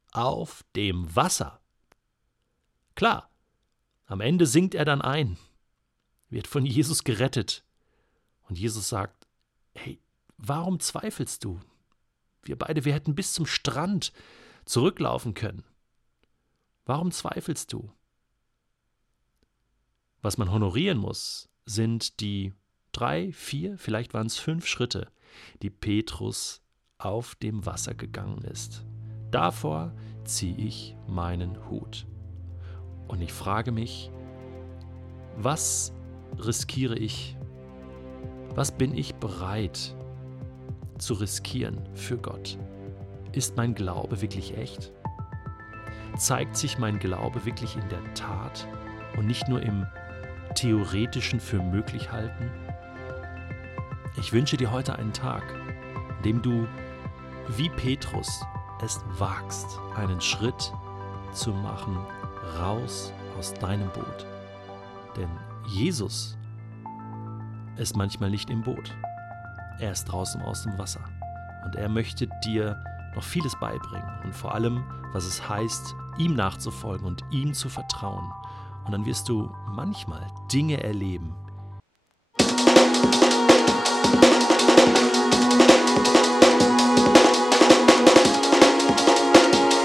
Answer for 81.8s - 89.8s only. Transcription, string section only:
82.40 88.21 B3 medium
82.40 88.21 F#4 medium
82.40 89.84 G#4 medium
82.40 85.30 A#4 medium
85.32 88.22 B4 medium
88.25 89.84 C#4 medium
88.25 89.84 F4 medium
88.25 89.84 A#4 medium

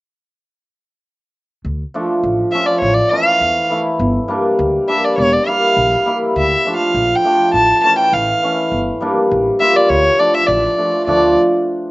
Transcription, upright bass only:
1.65 1.82 D2 medium
2.23 2.41 A1 medium
2.82 3.00 A1 medium
3.41 3.58 E2 medium
3.99 4.17 G1 medium
4.59 4.76 D2 medium
5.18 5.35 E1 medium
5.77 5.94 A#1 medium
6.36 6.53 D2 medium
6.94 7.12 A#1 medium
7.53 7.71 A1 medium
8.12 8.30 A1 medium
8.72 8.89 G1 medium
9.31 9.49 A1 medium
9.90 10.07 D2 medium
10.48 10.66 A1 medium
11.07 11.35 D2 medium

